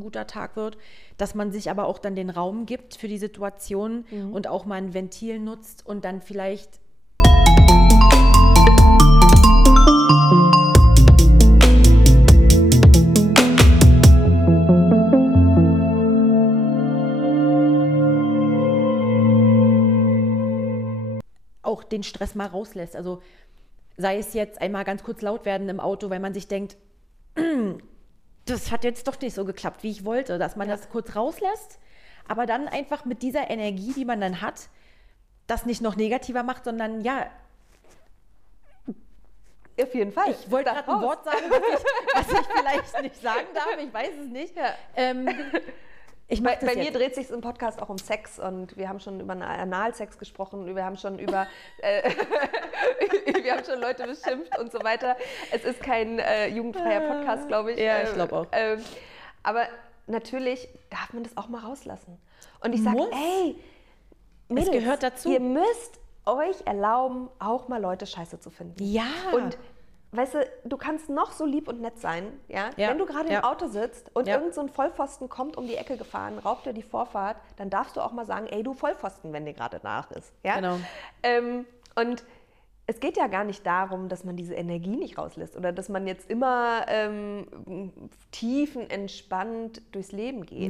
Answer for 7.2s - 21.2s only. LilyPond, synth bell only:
\new Staff \with { instrumentName = "Synth bell" } { \time 4/4 \key a \minor \tempo 4 = 137 f''8 gis''8 a''8. c'''16 b''8 c'''8 a''4 | d'''8 a''8 c'''8. e'''16 d'''8 c'''4 c'''8 | r1 | r1 |
r1 | r1 | r1 | r1 | }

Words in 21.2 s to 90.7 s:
auch den Stress mal rauslässt. Also sei es jetzt einmal ganz kurz laut werden im Auto, weil man sich denkt, das hat jetzt doch nicht so geklappt, wie ich wollte, dass man ja. das kurz rauslässt aber dann einfach mit dieser Energie, die man dann hat, das nicht noch negativer macht, sondern ja. Auf jeden Fall. Ich wollte gerade ein Wort sagen, was ich, vielleicht nicht sagen darf. Ich weiß es nicht. Ja. Ähm, ich bei, bei mir dreht sich im Podcast auch um Sex und wir haben schon über Analsex gesprochen, wir haben schon über, äh, wir haben schon Leute beschimpft und so weiter. Es ist kein äh, jugendfreier Podcast, glaube ich. Ja, ich glaube auch. Äh, aber natürlich darf man das auch mal rauslassen. Und ich sage, ey, Mädels, es gehört dazu. Ihr müsst euch erlauben, auch mal Leute scheiße zu finden. Ja. Und weißt du, du kannst noch so lieb und nett sein, ja? ja. Wenn du gerade ja. im Auto sitzt und ja. irgend so ein Vollpfosten kommt um die Ecke gefahren, raubt dir die Vorfahrt, dann darfst du auch mal sagen, ey, du Vollpfosten, wenn dir gerade nach ist. Ja? Genau. Ähm, und es geht ja gar nicht darum, dass man diese Energie nicht rauslässt oder dass man jetzt immer ähm, tiefenentspannt durchs Leben geht.